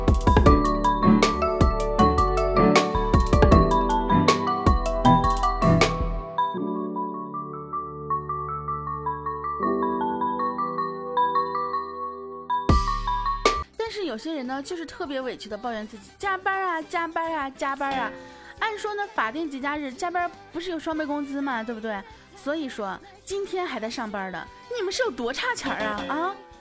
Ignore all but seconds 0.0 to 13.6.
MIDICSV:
0, 0, Header, 1, 8, 480
1, 0, Start_track
1, 0, Tempo, 382166
1, 580, Time_signature, 4, 2, 24, 8
1, 17113, End_track
2, 0, Start_track
2, 0, Title_t, "Synth bell"
2, 0, Program_c, 0, 98
2, 0, Note_on_c, 0, 85, 80
2, 288, Note_off_c, 0, 85, 0
2, 336, Note_on_c, 0, 83, 84
2, 562, Note_off_c, 0, 83, 0
2, 584, Note_on_c, 0, 86, 97
2, 806, Note_off_c, 0, 86, 0
2, 810, Note_on_c, 0, 85, 85
2, 1038, Note_off_c, 0, 85, 0
2, 1061, Note_on_c, 0, 83, 92
2, 1284, Note_off_c, 0, 83, 0
2, 1289, Note_on_c, 0, 85, 80
2, 1518, Note_off_c, 0, 85, 0
2, 1538, Note_on_c, 0, 86, 88
2, 1762, Note_off_c, 0, 86, 0
2, 1784, Note_on_c, 0, 88, 85
2, 2006, Note_off_c, 0, 88, 0
2, 2027, Note_on_c, 0, 86, 89
2, 2247, Note_off_c, 0, 86, 0
2, 2497, Note_on_c, 0, 85, 103
2, 2722, Note_off_c, 0, 85, 0
2, 2735, Note_on_c, 0, 86, 89
2, 2961, Note_off_c, 0, 86, 0
2, 2978, Note_on_c, 0, 88, 83
2, 3203, Note_off_c, 0, 88, 0
2, 3221, Note_on_c, 0, 86, 87
2, 3444, Note_off_c, 0, 86, 0
2, 3460, Note_on_c, 0, 85, 86
2, 3684, Note_off_c, 0, 85, 0
2, 3701, Note_on_c, 0, 83, 77
2, 3924, Note_off_c, 0, 83, 0
2, 3951, Note_on_c, 0, 85, 85
2, 4169, Note_off_c, 0, 85, 0
2, 4178, Note_on_c, 0, 86, 87
2, 4403, Note_off_c, 0, 86, 0
2, 4412, Note_on_c, 0, 85, 104
2, 4640, Note_off_c, 0, 85, 0
2, 4660, Note_on_c, 0, 83, 88
2, 4884, Note_off_c, 0, 83, 0
2, 4890, Note_on_c, 0, 81, 79
2, 5118, Note_off_c, 0, 81, 0
2, 5144, Note_on_c, 0, 83, 84
2, 5366, Note_off_c, 0, 83, 0
2, 5373, Note_on_c, 0, 85, 94
2, 5600, Note_off_c, 0, 85, 0
2, 5612, Note_on_c, 0, 86, 81
2, 5839, Note_off_c, 0, 86, 0
2, 5861, Note_on_c, 0, 85, 90
2, 6084, Note_off_c, 0, 85, 0
2, 6349, Note_on_c, 0, 83, 106
2, 6568, Note_off_c, 0, 83, 0
2, 6578, Note_on_c, 0, 85, 95
2, 6803, Note_off_c, 0, 85, 0
2, 6823, Note_on_c, 0, 86, 91
2, 7045, Note_off_c, 0, 86, 0
2, 7056, Note_on_c, 0, 85, 78
2, 7968, Note_off_c, 0, 85, 0
2, 8015, Note_on_c, 0, 83, 86
2, 8241, Note_off_c, 0, 83, 0
2, 8262, Note_on_c, 0, 86, 89
2, 8485, Note_off_c, 0, 86, 0
2, 8488, Note_on_c, 0, 85, 76
2, 8717, Note_off_c, 0, 85, 0
2, 8739, Note_on_c, 0, 83, 84
2, 8963, Note_off_c, 0, 83, 0
2, 8968, Note_on_c, 0, 85, 73
2, 9197, Note_off_c, 0, 85, 0
2, 9217, Note_on_c, 0, 86, 81
2, 9442, Note_off_c, 0, 86, 0
2, 9462, Note_on_c, 0, 88, 76
2, 9685, Note_off_c, 0, 88, 0
2, 9707, Note_on_c, 0, 86, 80
2, 9927, Note_off_c, 0, 86, 0
2, 10177, Note_on_c, 0, 85, 98
2, 10402, Note_off_c, 0, 85, 0
2, 10415, Note_on_c, 0, 86, 87
2, 10641, Note_off_c, 0, 86, 0
2, 10657, Note_on_c, 0, 88, 80
2, 10882, Note_off_c, 0, 88, 0
2, 10901, Note_on_c, 0, 86, 82
2, 11124, Note_off_c, 0, 86, 0
2, 11139, Note_on_c, 0, 85, 75
2, 11363, Note_off_c, 0, 85, 0
2, 11380, Note_on_c, 0, 83, 76
2, 11604, Note_off_c, 0, 83, 0
2, 11630, Note_on_c, 0, 85, 76
2, 11849, Note_off_c, 0, 85, 0
2, 11856, Note_on_c, 0, 86, 82
2, 12081, Note_off_c, 0, 86, 0
2, 12091, Note_on_c, 0, 85, 100
2, 12319, Note_off_c, 0, 85, 0
2, 12340, Note_on_c, 0, 83, 84
2, 12564, Note_off_c, 0, 83, 0
2, 12569, Note_on_c, 0, 81, 73
2, 12798, Note_off_c, 0, 81, 0
2, 12825, Note_on_c, 0, 83, 77
2, 13046, Note_off_c, 0, 83, 0
2, 13054, Note_on_c, 0, 85, 90
2, 13280, Note_off_c, 0, 85, 0
2, 13293, Note_on_c, 0, 86, 74
2, 13520, Note_off_c, 0, 86, 0
2, 13540, Note_on_c, 0, 85, 86
2, 13764, Note_off_c, 0, 85, 0
2, 14028, Note_on_c, 0, 83, 104
2, 14248, Note_off_c, 0, 83, 0
2, 14257, Note_on_c, 0, 85, 93
2, 14482, Note_off_c, 0, 85, 0
2, 14503, Note_on_c, 0, 86, 82
2, 14725, Note_off_c, 0, 86, 0
2, 14736, Note_on_c, 0, 85, 75
2, 15648, Note_off_c, 0, 85, 0
2, 15696, Note_on_c, 0, 83, 82
2, 15921, Note_off_c, 0, 83, 0
2, 15944, Note_on_c, 0, 86, 96
2, 16166, Note_off_c, 0, 86, 0
2, 16171, Note_on_c, 0, 85, 82
2, 16399, Note_off_c, 0, 85, 0
2, 16421, Note_on_c, 0, 83, 88
2, 16644, Note_off_c, 0, 83, 0
2, 16650, Note_on_c, 0, 85, 79
2, 16878, Note_off_c, 0, 85, 0
2, 16896, Note_on_c, 0, 86, 88
2, 17113, Note_off_c, 0, 86, 0
2, 17113, End_track
3, 0, Start_track
3, 0, Title_t, "Synth pluck"
3, 0, Program_c, 1, 84
3, 576, Note_on_c, 1, 74, 106
3, 1029, Note_off_c, 1, 74, 0
3, 1781, Note_on_c, 1, 76, 97
3, 2232, Note_off_c, 1, 76, 0
3, 2260, Note_on_c, 1, 74, 80
3, 2488, Note_off_c, 1, 74, 0
3, 2501, Note_on_c, 1, 78, 109
3, 2952, Note_off_c, 1, 78, 0
3, 2982, Note_on_c, 1, 76, 87
3, 3209, Note_off_c, 1, 76, 0
3, 3222, Note_on_c, 1, 74, 96
3, 3449, Note_off_c, 1, 74, 0
3, 3462, Note_on_c, 1, 78, 90
3, 4138, Note_off_c, 1, 78, 0
3, 4181, Note_on_c, 1, 74, 73
3, 4408, Note_off_c, 1, 74, 0
3, 4422, Note_on_c, 1, 76, 105
3, 4872, Note_off_c, 1, 76, 0
3, 5620, Note_on_c, 1, 78, 80
3, 6071, Note_off_c, 1, 78, 0
3, 6103, Note_on_c, 1, 76, 85
3, 6329, Note_off_c, 1, 76, 0
3, 6342, Note_on_c, 1, 79, 115
3, 6792, Note_off_c, 1, 79, 0
3, 6819, Note_on_c, 1, 78, 86
3, 7048, Note_off_c, 1, 78, 0
3, 7060, Note_on_c, 1, 76, 81
3, 7288, Note_off_c, 1, 76, 0
3, 17113, End_track
4, 0, Start_track
4, 0, Title_t, "Ambient pad"
4, 0, Program_c, 2, 92
4, 0, Note_on_c, 2, 67, 85
4, 0, Note_on_c, 2, 71, 78
4, 0, Note_on_c, 2, 76, 78
4, 0, Note_on_c, 2, 83, 92
4, 541, Note_off_c, 2, 71, 0
4, 541, Note_off_c, 2, 76, 0
4, 542, Note_off_c, 2, 67, 0
4, 542, Note_off_c, 2, 83, 0
4, 579, Note_on_c, 2, 66, 86
4, 579, Note_on_c, 2, 69, 74
4, 579, Note_on_c, 2, 74, 74
4, 579, Note_on_c, 2, 81, 92
4, 4381, Note_off_c, 2, 66, 0
4, 4381, Note_off_c, 2, 69, 0
4, 4381, Note_off_c, 2, 74, 0
4, 4381, Note_off_c, 2, 81, 0
4, 4420, Note_on_c, 2, 67, 84
4, 4420, Note_on_c, 2, 71, 75
4, 4420, Note_on_c, 2, 76, 76
4, 4420, Note_on_c, 2, 83, 91
4, 8221, Note_off_c, 2, 67, 0
4, 8221, Note_off_c, 2, 71, 0
4, 8222, Note_off_c, 2, 76, 0
4, 8222, Note_off_c, 2, 83, 0
4, 8259, Note_on_c, 2, 38, 81
4, 8259, Note_on_c, 2, 50, 70
4, 8259, Note_on_c, 2, 66, 71
4, 8259, Note_on_c, 2, 69, 88
4, 12061, Note_off_c, 2, 38, 0
4, 12061, Note_off_c, 2, 50, 0
4, 12061, Note_off_c, 2, 66, 0
4, 12061, Note_off_c, 2, 69, 0
4, 12099, Note_on_c, 2, 40, 78
4, 12099, Note_on_c, 2, 52, 76
4, 12099, Note_on_c, 2, 67, 74
4, 12099, Note_on_c, 2, 71, 88
4, 15901, Note_off_c, 2, 40, 0
4, 15901, Note_off_c, 2, 52, 0
4, 15901, Note_off_c, 2, 67, 0
4, 15901, Note_off_c, 2, 71, 0
4, 17113, End_track
5, 0, Start_track
5, 0, Title_t, "Grand piano"
5, 0, Program_c, 3, 0
5, 0, Control_c, 3, 64, 127
5, 0, Note_on_c, 3, 55, 73
5, 0, Note_on_c, 3, 59, 63
5, 0, Note_on_c, 3, 64, 64
5, 0, Note_on_c, 3, 67, 72
5, 505, Note_off_c, 3, 55, 0
5, 521, Note_off_c, 3, 59, 0
5, 531, Note_on_c, 3, 54, 70
5, 537, Note_off_c, 3, 64, 0
5, 553, Note_off_c, 3, 67, 0
5, 562, Note_on_c, 3, 57, 64
5, 594, Control_c, 3, 64, 0
5, 594, Note_on_c, 3, 62, 66
5, 626, Note_on_c, 3, 66, 72
5, 789, Control_c, 3, 64, 127
5, 4345, Note_off_c, 3, 54, 0
5, 4361, Note_off_c, 3, 57, 0
5, 4371, Note_on_c, 3, 55, 74
5, 4377, Note_off_c, 3, 62, 0
5, 4393, Note_off_c, 3, 66, 0
5, 4403, Note_on_c, 3, 59, 67
5, 4434, Note_on_c, 3, 64, 62
5, 4435, Control_c, 3, 64, 0
5, 4466, Note_on_c, 3, 67, 75
5, 4636, Control_c, 3, 64, 127
5, 8185, Note_off_c, 3, 55, 0
5, 8201, Note_off_c, 3, 59, 0
5, 8213, Note_on_c, 3, 54, 62
5, 8217, Note_off_c, 3, 64, 0
5, 8233, Note_off_c, 3, 67, 0
5, 8245, Note_on_c, 3, 57, 59
5, 8274, Control_c, 3, 64, 0
5, 8277, Note_on_c, 3, 62, 55
5, 8309, Note_on_c, 3, 66, 72
5, 8512, Control_c, 3, 64, 127
5, 12026, Note_off_c, 3, 54, 0
5, 12042, Note_off_c, 3, 57, 0
5, 12050, Note_on_c, 3, 55, 61
5, 12058, Note_off_c, 3, 62, 0
5, 12074, Note_off_c, 3, 66, 0
5, 12082, Note_on_c, 3, 59, 60
5, 12114, Note_on_c, 3, 64, 60
5, 12119, Control_c, 3, 64, 0
5, 12145, Note_on_c, 3, 67, 74
5, 12317, Control_c, 3, 64, 127
5, 15865, Note_off_c, 3, 55, 0
5, 15881, Note_off_c, 3, 59, 0
5, 15896, Note_off_c, 3, 64, 0
5, 15912, Note_off_c, 3, 67, 0
5, 15955, Control_c, 3, 64, 0
5, 17113, End_track
6, 0, Start_track
6, 0, Title_t, "String section"
6, 0, Program_c, 4, 48
6, 580, Note_on_c, 4, 42, 91
6, 580, Note_on_c, 4, 45, 99
6, 580, Note_on_c, 4, 50, 110
6, 682, Note_off_c, 4, 42, 0
6, 682, Note_off_c, 4, 45, 0
6, 682, Note_off_c, 4, 50, 0
6, 1300, Note_on_c, 4, 45, 108
6, 1300, Note_on_c, 4, 50, 96
6, 1300, Note_on_c, 4, 54, 111
6, 1642, Note_off_c, 4, 45, 0
6, 1642, Note_off_c, 4, 50, 0
6, 1642, Note_off_c, 4, 54, 0
6, 2500, Note_on_c, 4, 45, 102
6, 2500, Note_on_c, 4, 50, 95
6, 2500, Note_on_c, 4, 54, 107
6, 2602, Note_off_c, 4, 45, 0
6, 2602, Note_off_c, 4, 50, 0
6, 2602, Note_off_c, 4, 54, 0
6, 3220, Note_on_c, 4, 45, 108
6, 3220, Note_on_c, 4, 50, 102
6, 3220, Note_on_c, 4, 54, 118
6, 3562, Note_off_c, 4, 45, 0
6, 3562, Note_off_c, 4, 50, 0
6, 3562, Note_off_c, 4, 54, 0
6, 4420, Note_on_c, 4, 43, 100
6, 4420, Note_on_c, 4, 47, 91
6, 4420, Note_on_c, 4, 52, 105
6, 4522, Note_off_c, 4, 43, 0
6, 4522, Note_off_c, 4, 47, 0
6, 4522, Note_off_c, 4, 52, 0
6, 5141, Note_on_c, 4, 43, 100
6, 5141, Note_on_c, 4, 47, 104
6, 5141, Note_on_c, 4, 52, 104
6, 5482, Note_off_c, 4, 43, 0
6, 5482, Note_off_c, 4, 47, 0
6, 5482, Note_off_c, 4, 52, 0
6, 6340, Note_on_c, 4, 43, 89
6, 6340, Note_on_c, 4, 47, 107
6, 6340, Note_on_c, 4, 52, 107
6, 6442, Note_off_c, 4, 43, 0
6, 6442, Note_off_c, 4, 47, 0
6, 6442, Note_off_c, 4, 52, 0
6, 7060, Note_on_c, 4, 43, 104
6, 7060, Note_on_c, 4, 47, 107
6, 7060, Note_on_c, 4, 52, 117
6, 7402, Note_off_c, 4, 43, 0
6, 7402, Note_off_c, 4, 47, 0
6, 7402, Note_off_c, 4, 52, 0
6, 17113, End_track
7, 0, Start_track
7, 0, Title_t, "808-style bass"
7, 0, Program_c, 5, 38
7, 98, Note_on_c, 5, 28, 111
7, 329, Note_off_c, 5, 28, 0
7, 340, Note_on_c, 5, 28, 105
7, 452, Note_off_c, 5, 28, 0
7, 460, Note_on_c, 5, 28, 101
7, 572, Note_off_c, 5, 28, 0
7, 580, Note_on_c, 5, 26, 110
7, 1659, Note_on_c, 5, 38, 93
7, 1678, Note_off_c, 5, 26, 0
7, 1840, Note_on_c, 5, 26, 100
7, 1859, Note_off_c, 5, 38, 0
7, 2011, Note_off_c, 5, 26, 0
7, 2018, Note_on_c, 5, 26, 109
7, 2500, Note_on_c, 5, 38, 100
7, 2519, Note_off_c, 5, 26, 0
7, 2728, Note_off_c, 5, 38, 0
7, 2740, Note_on_c, 5, 30, 105
7, 3316, Note_off_c, 5, 30, 0
7, 3700, Note_on_c, 5, 26, 105
7, 3930, Note_off_c, 5, 26, 0
7, 3939, Note_on_c, 5, 26, 108
7, 4170, Note_off_c, 5, 26, 0
7, 4180, Note_on_c, 5, 26, 104
7, 4295, Note_off_c, 5, 26, 0
7, 4300, Note_on_c, 5, 26, 106
7, 4413, Note_off_c, 5, 26, 0
7, 4420, Note_on_c, 5, 28, 115
7, 5226, Note_off_c, 5, 28, 0
7, 5859, Note_on_c, 5, 28, 109
7, 6550, Note_off_c, 5, 28, 0
7, 6580, Note_on_c, 5, 28, 107
7, 7502, Note_off_c, 5, 28, 0
7, 7539, Note_on_c, 5, 28, 105
7, 7770, Note_off_c, 5, 28, 0
7, 15940, Note_on_c, 5, 26, 105
7, 17019, Note_on_c, 5, 38, 97
7, 17038, Note_off_c, 5, 26, 0
7, 17113, Note_off_c, 5, 38, 0
7, 17113, End_track
8, 0, Start_track
8, 0, Title_t, "Drums"
8, 98, Note_on_c, 9, 36, 100
8, 100, Note_on_c, 9, 42, 43
8, 181, Note_off_c, 9, 42, 0
8, 181, Note_on_c, 9, 42, 56
8, 224, Note_off_c, 9, 36, 0
8, 260, Note_off_c, 9, 42, 0
8, 260, Note_on_c, 9, 42, 75
8, 340, Note_on_c, 9, 36, 95
8, 340, Note_on_c, 9, 46, 61
8, 386, Note_off_c, 9, 42, 0
8, 459, Note_on_c, 9, 37, 103
8, 460, Note_off_c, 9, 36, 0
8, 460, Note_on_c, 9, 36, 94
8, 466, Note_off_c, 9, 46, 0
8, 580, Note_off_c, 9, 36, 0
8, 580, Note_on_c, 9, 36, 122
8, 580, Note_on_c, 9, 42, 74
8, 585, Note_off_c, 9, 37, 0
8, 705, Note_off_c, 9, 36, 0
8, 705, Note_off_c, 9, 42, 0
8, 819, Note_on_c, 9, 42, 81
8, 945, Note_off_c, 9, 42, 0
8, 1060, Note_on_c, 9, 42, 75
8, 1185, Note_off_c, 9, 42, 0
8, 1539, Note_on_c, 9, 42, 85
8, 1540, Note_on_c, 9, 38, 124
8, 1665, Note_off_c, 9, 38, 0
8, 1665, Note_off_c, 9, 42, 0
8, 2018, Note_on_c, 9, 36, 102
8, 2019, Note_on_c, 9, 42, 72
8, 2144, Note_off_c, 9, 36, 0
8, 2145, Note_off_c, 9, 42, 0
8, 2260, Note_on_c, 9, 42, 83
8, 2386, Note_off_c, 9, 42, 0
8, 2500, Note_on_c, 9, 42, 74
8, 2625, Note_off_c, 9, 42, 0
8, 2740, Note_on_c, 9, 42, 76
8, 2865, Note_off_c, 9, 42, 0
8, 2980, Note_on_c, 9, 42, 76
8, 3106, Note_off_c, 9, 42, 0
8, 3461, Note_on_c, 9, 38, 125
8, 3461, Note_on_c, 9, 42, 84
8, 3586, Note_off_c, 9, 42, 0
8, 3587, Note_off_c, 9, 38, 0
8, 3939, Note_on_c, 9, 36, 100
8, 3941, Note_on_c, 9, 42, 44
8, 4021, Note_off_c, 9, 42, 0
8, 4021, Note_on_c, 9, 42, 59
8, 4065, Note_off_c, 9, 36, 0
8, 4100, Note_off_c, 9, 42, 0
8, 4100, Note_on_c, 9, 42, 71
8, 4180, Note_off_c, 9, 42, 0
8, 4180, Note_on_c, 9, 36, 96
8, 4180, Note_on_c, 9, 42, 85
8, 4300, Note_off_c, 9, 36, 0
8, 4300, Note_on_c, 9, 36, 98
8, 4300, Note_on_c, 9, 37, 101
8, 4306, Note_off_c, 9, 42, 0
8, 4420, Note_off_c, 9, 36, 0
8, 4420, Note_on_c, 9, 36, 121
8, 4420, Note_on_c, 9, 42, 73
8, 4425, Note_off_c, 9, 37, 0
8, 4546, Note_off_c, 9, 36, 0
8, 4546, Note_off_c, 9, 42, 0
8, 4660, Note_on_c, 9, 42, 81
8, 4786, Note_off_c, 9, 42, 0
8, 4900, Note_on_c, 9, 42, 77
8, 5025, Note_off_c, 9, 42, 0
8, 5380, Note_on_c, 9, 38, 121
8, 5380, Note_on_c, 9, 42, 88
8, 5505, Note_off_c, 9, 42, 0
8, 5506, Note_off_c, 9, 38, 0
8, 5859, Note_on_c, 9, 36, 101
8, 5860, Note_on_c, 9, 42, 68
8, 5984, Note_off_c, 9, 36, 0
8, 5985, Note_off_c, 9, 42, 0
8, 6100, Note_on_c, 9, 42, 88
8, 6226, Note_off_c, 9, 42, 0
8, 6340, Note_on_c, 9, 42, 74
8, 6466, Note_off_c, 9, 42, 0
8, 6580, Note_on_c, 9, 42, 49
8, 6660, Note_off_c, 9, 42, 0
8, 6660, Note_on_c, 9, 42, 65
8, 6740, Note_off_c, 9, 42, 0
8, 6740, Note_on_c, 9, 42, 81
8, 6820, Note_off_c, 9, 42, 0
8, 6820, Note_on_c, 9, 42, 73
8, 6946, Note_off_c, 9, 42, 0
8, 7060, Note_on_c, 9, 46, 61
8, 7186, Note_off_c, 9, 46, 0
8, 7300, Note_on_c, 9, 42, 86
8, 7301, Note_on_c, 9, 38, 126
8, 7426, Note_off_c, 9, 38, 0
8, 7426, Note_off_c, 9, 42, 0
8, 15940, Note_on_c, 9, 36, 117
8, 15940, Note_on_c, 9, 49, 97
8, 16065, Note_off_c, 9, 36, 0
8, 16065, Note_off_c, 9, 49, 0
8, 16900, Note_on_c, 9, 38, 120
8, 17026, Note_off_c, 9, 38, 0
8, 17113, End_track
0, 0, End_of_file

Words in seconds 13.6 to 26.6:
但是有些人呢，就是特别委屈的抱怨自己加班啊，加班啊，加班啊。按说呢，法定节假日加班不是有双倍工资嘛？对不对？所以说今天还在上班的，你们是有多差钱啊啊！